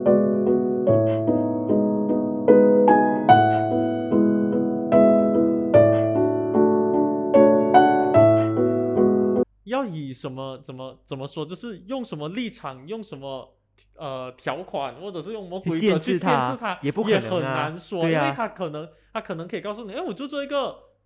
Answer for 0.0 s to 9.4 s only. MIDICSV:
0, 0, Header, 1, 2, 480
1, 0, Start_track
1, 0, Tempo, 808625
1, 518, Time_signature, 3, 2, 24, 8
1, 5599, End_track
2, 0, Start_track
2, 0, Title_t, "Felt piano"
2, 0, Program_c, 0, 0
2, 0, Control_c, 0, 64, 127
2, 0, Note_on_c, 0, 45, 59
2, 0, Note_on_c, 0, 56, 44
2, 0, Note_on_c, 0, 59, 42
2, 0, Note_on_c, 0, 66, 44
2, 0, Note_on_c, 0, 76, 86
2, 34, Note_off_c, 0, 56, 0
2, 34, Note_on_c, 0, 56, 49
2, 34, Note_on_c, 0, 74, 76
2, 38, Note_off_c, 0, 59, 0
2, 38, Note_on_c, 0, 59, 47
2, 39, Note_off_c, 0, 66, 0
2, 39, Note_on_c, 0, 66, 56
2, 252, Note_off_c, 0, 56, 0
2, 254, Note_off_c, 0, 59, 0
2, 255, Note_off_c, 0, 66, 0
2, 274, Note_on_c, 0, 59, 43
2, 276, Note_on_c, 0, 66, 49
2, 493, Note_off_c, 0, 59, 0
2, 494, Note_off_c, 0, 66, 0
2, 515, Note_on_c, 0, 73, 78
2, 518, Note_off_c, 0, 74, 0
2, 523, Note_off_c, 0, 45, 0
2, 523, Note_on_c, 0, 45, 60
2, 529, Control_c, 0, 64, 0
2, 534, Note_off_c, 0, 76, 0
2, 622, Control_c, 0, 64, 127
2, 754, Note_off_c, 0, 45, 0
2, 755, Note_on_c, 0, 59, 42
2, 756, Note_on_c, 0, 63, 46
2, 974, Note_off_c, 0, 59, 0
2, 975, Note_off_c, 0, 63, 0
2, 1000, Note_on_c, 0, 56, 45
2, 1004, Note_on_c, 0, 59, 45
2, 1005, Note_on_c, 0, 63, 51
2, 1217, Note_off_c, 0, 56, 0
2, 1219, Note_off_c, 0, 59, 0
2, 1219, Note_off_c, 0, 63, 0
2, 1240, Note_on_c, 0, 59, 42
2, 1241, Note_on_c, 0, 63, 46
2, 1457, Note_off_c, 0, 59, 0
2, 1457, Note_off_c, 0, 63, 0
2, 1472, Note_on_c, 0, 71, 82
2, 1475, Note_on_c, 0, 56, 49
2, 1478, Note_on_c, 0, 59, 49
2, 1479, Note_off_c, 0, 73, 0
2, 1480, Note_on_c, 0, 63, 51
2, 1696, Note_off_c, 0, 56, 0
2, 1698, Note_off_c, 0, 59, 0
2, 1698, Note_off_c, 0, 63, 0
2, 1708, Note_on_c, 0, 80, 88
2, 1712, Note_on_c, 0, 59, 47
2, 1715, Note_on_c, 0, 63, 51
2, 1718, Note_off_c, 0, 71, 0
2, 1934, Note_off_c, 0, 59, 0
2, 1936, Note_off_c, 0, 63, 0
2, 1951, Note_on_c, 0, 78, 100
2, 1955, Note_on_c, 0, 45, 65
2, 1956, Note_off_c, 0, 80, 0
2, 1973, Control_c, 0, 64, 0
2, 2067, Control_c, 0, 64, 127
2, 2191, Note_off_c, 0, 45, 0
2, 2200, Note_on_c, 0, 59, 42
2, 2206, Note_on_c, 0, 64, 44
2, 2416, Note_off_c, 0, 59, 0
2, 2419, Note_off_c, 0, 64, 0
2, 2441, Note_on_c, 0, 56, 47
2, 2442, Note_on_c, 0, 59, 50
2, 2445, Note_on_c, 0, 64, 54
2, 2658, Note_off_c, 0, 56, 0
2, 2659, Note_off_c, 0, 59, 0
2, 2660, Note_off_c, 0, 64, 0
2, 2683, Note_on_c, 0, 64, 49
2, 2686, Note_on_c, 0, 59, 46
2, 2901, Note_off_c, 0, 64, 0
2, 2903, Note_off_c, 0, 59, 0
2, 2918, Note_off_c, 0, 78, 0
2, 2920, Note_on_c, 0, 76, 93
2, 2921, Note_on_c, 0, 56, 52
2, 2926, Note_on_c, 0, 59, 52
2, 2928, Note_on_c, 0, 64, 55
2, 3141, Note_off_c, 0, 56, 0
2, 3144, Note_off_c, 0, 59, 0
2, 3144, Note_off_c, 0, 64, 0
2, 3172, Note_on_c, 0, 64, 53
2, 3173, Note_on_c, 0, 59, 51
2, 3386, Note_off_c, 0, 59, 0
2, 3386, Note_off_c, 0, 64, 0
2, 3405, Note_off_c, 0, 76, 0
2, 3406, Note_on_c, 0, 45, 67
2, 3406, Note_on_c, 0, 74, 94
2, 3416, Control_c, 0, 64, 0
2, 3505, Control_c, 0, 64, 127
2, 3637, Note_off_c, 0, 45, 0
2, 3650, Note_on_c, 0, 62, 44
2, 3652, Note_on_c, 0, 66, 54
2, 3860, Note_off_c, 0, 62, 0
2, 3862, Note_off_c, 0, 66, 0
2, 3881, Note_on_c, 0, 62, 52
2, 3882, Note_on_c, 0, 57, 52
2, 3885, Note_on_c, 0, 66, 60
2, 4096, Note_off_c, 0, 62, 0
2, 4097, Note_off_c, 0, 57, 0
2, 4098, Note_off_c, 0, 66, 0
2, 4116, Note_on_c, 0, 62, 48
2, 4119, Note_on_c, 0, 66, 49
2, 4335, Note_off_c, 0, 62, 0
2, 4337, Note_off_c, 0, 66, 0
2, 4356, Note_on_c, 0, 73, 98
2, 4361, Note_off_c, 0, 74, 0
2, 4361, Note_on_c, 0, 57, 50
2, 4361, Note_on_c, 0, 62, 54
2, 4366, Note_on_c, 0, 66, 53
2, 4577, Note_off_c, 0, 57, 0
2, 4577, Note_off_c, 0, 62, 0
2, 4580, Note_off_c, 0, 66, 0
2, 4596, Note_on_c, 0, 78, 99
2, 4598, Note_off_c, 0, 73, 0
2, 4600, Note_on_c, 0, 62, 52
2, 4605, Note_on_c, 0, 66, 55
2, 4815, Note_off_c, 0, 62, 0
2, 4818, Note_off_c, 0, 66, 0
2, 4833, Note_on_c, 0, 76, 93
2, 4837, Note_off_c, 0, 78, 0
2, 4837, Note_on_c, 0, 45, 72
2, 4851, Control_c, 0, 64, 0
2, 4953, Control_c, 0, 64, 127
2, 5071, Note_off_c, 0, 45, 0
2, 5083, Note_on_c, 0, 59, 48
2, 5085, Note_on_c, 0, 66, 50
2, 5297, Note_off_c, 0, 59, 0
2, 5298, Note_off_c, 0, 66, 0
2, 5315, Note_on_c, 0, 56, 46
2, 5322, Note_on_c, 0, 59, 49
2, 5324, Note_on_c, 0, 66, 58
2, 5532, Note_off_c, 0, 56, 0
2, 5536, Note_off_c, 0, 59, 0
2, 5537, Note_off_c, 0, 66, 0
2, 5555, Note_on_c, 0, 59, 45
2, 5556, Note_on_c, 0, 66, 48
2, 5599, Note_off_c, 0, 59, 0
2, 5599, Note_off_c, 0, 66, 0
2, 5599, Note_off_c, 0, 76, 0
2, 5599, End_track
0, 0, End_of_file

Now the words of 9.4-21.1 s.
要以什么怎么怎么说，就是用什么立场，用什么呃条款，或者是用什么去规则去限限制它，也不可也很难说，啊因为他可能他可能可以告诉你，哎，我就做一个。